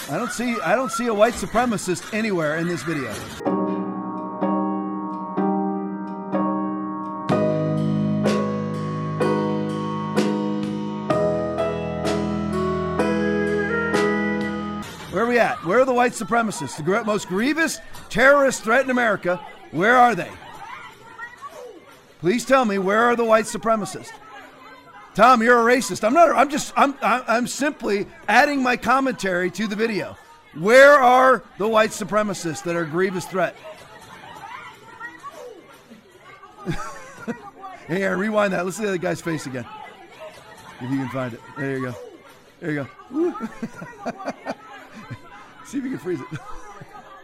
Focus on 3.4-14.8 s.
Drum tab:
RD |--------|xxxxxxxx|xxxxxxxx|
SD |--------|--o---o-|--o---o-|
BD |--------|o------o|o------o|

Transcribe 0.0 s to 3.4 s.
I don't see I don't see a white supremacist anywhere in this video.